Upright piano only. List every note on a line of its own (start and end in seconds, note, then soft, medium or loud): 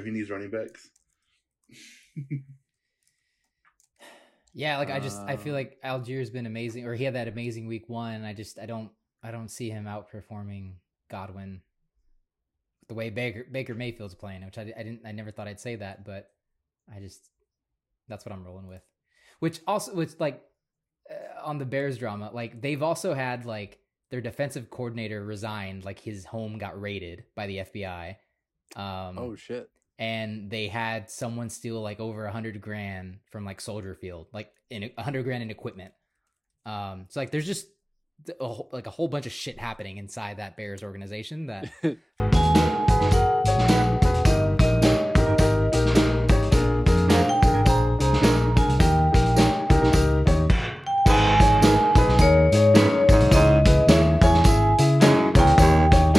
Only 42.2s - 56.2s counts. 42.20 42.85 G#2 medium
42.32 42.49 F#4 medium
42.32 42.49 G#4 medium
42.32 42.50 B4 medium
42.54 42.80 F#4 medium
42.54 42.80 G#4 medium
42.54 42.81 A#4 medium
42.88 43.05 F#4 medium
42.88 43.06 G#4 medium
42.88 43.07 B4 medium
43.12 43.37 F#4 medium
43.12 43.37 G#4 medium
43.12 43.38 A#4 medium
43.47 43.63 F#4 medium
43.47 43.63 G#4 medium
43.47 43.64 C#5 medium
43.69 43.94 F#4 medium
43.69 43.94 G#4 medium
43.69 43.94 B4 medium
44.03 44.19 F#4 medium
44.03 44.20 G#4 medium
44.03 44.21 B4 medium
44.26 45.13 G2 soft
44.26 44.51 D#4 medium
44.26 44.51 G4 medium
44.26 44.52 A#4 medium
44.60 44.76 D#4 medium
44.60 44.77 G4 medium
44.60 44.78 A#4 medium
44.83 45.07 D#4 medium
44.83 45.08 G4 medium
44.83 45.09 C#5 medium
45.17 45.33 D#4 medium
45.17 45.34 G4 medium
45.17 45.34 A#4 medium
45.40 45.64 D#4 medium
45.40 45.65 G4 medium
45.40 45.65 A#4 loud
45.72 45.89 D#4 medium
45.72 45.90 G4 medium
45.72 45.90 A#4 medium
45.95 46.20 D#4 medium
45.95 46.21 G4 medium
45.95 46.22 A#4 medium
45.95 46.49 D#5 medium
46.29 46.46 D#4 medium
46.29 46.47 G4 medium
46.29 46.48 C#5 medium
46.51 47.39 A#2 medium
46.51 46.77 D4 medium
46.51 46.78 G#4 medium
46.51 46.78 A#4 medium
46.87 47.03 D4 medium
46.87 47.04 G#4 medium
46.87 47.04 A#4 medium
47.10 47.35 D4 medium
47.10 47.35 G#4 medium
47.10 47.36 C5 medium
47.43 47.60 D4 medium
47.43 47.61 G#4 medium
47.43 47.61 A#4 medium
47.65 47.91 D4 medium
47.65 47.91 G#4 medium
47.65 47.91 C5 medium
47.99 48.16 D4 medium
47.99 48.17 G#4 medium
47.99 48.17 C5 medium
48.22 48.48 D4 medium
48.22 48.48 G#4 medium
48.22 48.49 A#4 medium
48.56 48.73 D4 medium
48.56 48.74 G#4 medium
48.56 48.74 A#4 medium
48.79 49.66 D#3 medium
48.79 49.04 D#4 medium
48.79 49.05 G4 medium
48.79 49.05 A#4 medium
49.12 49.29 D#4 medium
49.12 49.30 G4 medium
49.12 49.30 A#4 medium
49.35 49.61 D#4 medium
49.35 49.61 G4 medium
49.35 49.62 C#5 medium
49.69 49.87 D#4 medium
49.69 49.87 G4 medium
49.69 49.87 A#4 medium
49.92 50.18 D#4 medium
49.92 50.18 G4 medium
49.92 50.19 A#4 loud
50.26 50.43 D#4 medium
50.26 50.44 G4 medium
50.26 50.44 C#5 medium
51.05 51.93 G#2 medium
51.05 51.31 D#4 medium
51.05 51.31 G#4 medium
51.05 51.32 B4 medium
51.40 51.57 D#4 medium
51.40 51.57 G#4 medium
51.40 51.58 C#5 medium
51.62 51.87 D#4 medium
51.62 51.88 G#4 medium
51.62 51.88 A#4 medium
51.96 52.13 D#4 medium
51.96 52.14 G#4 medium
51.96 52.14 B4 loud
52.19 52.44 D#4 medium
52.19 52.45 G#4 medium
52.19 52.45 A#4 medium
52.52 52.70 D#4 medium
52.52 52.70 G#4 medium
52.52 52.71 C#5 medium
52.74 53.00 D#4 medium
52.74 53.01 G#4 medium
52.74 53.01 C#5 medium
53.09 53.26 D#4 medium
53.09 53.27 G#4 medium
53.09 53.27 C#5 medium
53.31 54.18 C#3 medium
53.31 53.57 E4 medium
53.31 53.57 G#4 medium
53.31 53.58 C#5 medium
53.65 53.82 E4 medium
53.65 53.83 G#4 medium
53.65 53.83 B4 medium
53.88 54.13 E4 medium
53.88 54.14 G#4 medium
53.88 54.14 C#5 medium
54.22 54.39 E4 medium
54.22 54.39 G#4 medium
54.22 54.40 C#5 medium
54.45 54.70 E4 medium
54.45 54.71 G#4 medium
54.45 54.71 E5 medium
54.78 54.95 E4 medium
54.78 54.96 G#4 medium
54.78 54.96 E5 medium
55.00 55.26 E4 loud
55.00 55.26 G#4 medium
55.00 55.27 D#5 loud
55.34 55.51 E4 medium
55.34 55.52 G#4 medium
55.34 55.53 C#5 medium
55.57 56.18 D#3 medium
55.57 55.83 D#4 medium
55.57 55.83 G4 medium
55.57 55.84 C#5 loud
55.91 56.08 D#4 medium
55.91 56.09 G4 medium
55.91 56.09 C#5 medium
56.14 56.18 D#4 medium
56.14 56.18 G4 medium
56.14 56.18 A#4 loud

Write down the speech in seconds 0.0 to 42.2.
He needs running backs. Yeah, like I just I feel Um, like Allgeier's been amazing, or he had that amazing week one. I just I don't I don't see him outperforming Godwin the way Baker Baker Mayfield's playing, which I, I didn't I never thought I'd say that, but I just that's what I'm rolling with. Which also which like uh, on the Bears drama, like they've also had like their defensive coordinator resigned, like his home got raided by the FBI. Um, oh shit! and they had someone steal like over a hundred grand from like Soldier Field, like in a hundred grand in equipment. Um, so like there's just a, whole- like a whole bunch of shit happening inside that Bears organization that Uh,